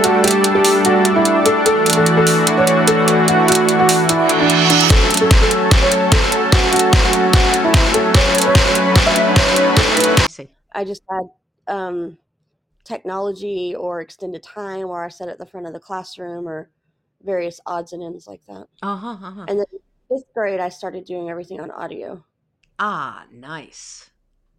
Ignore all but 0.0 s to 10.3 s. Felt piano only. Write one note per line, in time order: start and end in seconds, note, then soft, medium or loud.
0.04 0.18 F#4 medium
0.24 0.44 G4 medium
0.55 0.75 G4 medium
0.85 1.05 F#4 medium
1.16 1.36 E4 medium
1.46 1.59 A4 medium
1.66 1.86 A4 medium
1.97 2.10 A4 medium
2.17 2.44 A4 medium
2.58 2.78 C#5 medium
2.88 3.15 A4 medium
3.28 3.42 F#4 medium
3.48 3.69 F#4 medium
3.79 4.00 F#4 medium
4.09 4.29 E4 medium
4.40 4.60 D4 medium
4.70 4.84 D4 medium
4.90 5.11 A4 medium
5.21 5.34 A4 medium
5.41 5.68 A4 medium
5.82 6.02 C#5 medium
6.12 6.39 A4 medium
6.52 6.66 F#4 medium
6.73 6.93 F#4 medium
7.04 7.24 F#4 medium
7.33 7.54 F#4 medium
7.64 7.85 E4 medium
7.94 8.08 A4 medium
8.15 8.35 C#5 medium
8.45 8.59 C#5 medium
8.66 8.92 C#5 medium
9.06 9.27 E5 medium
9.36 9.64 C#5 medium
9.77 9.91 A4 medium
9.97 10.17 B4 medium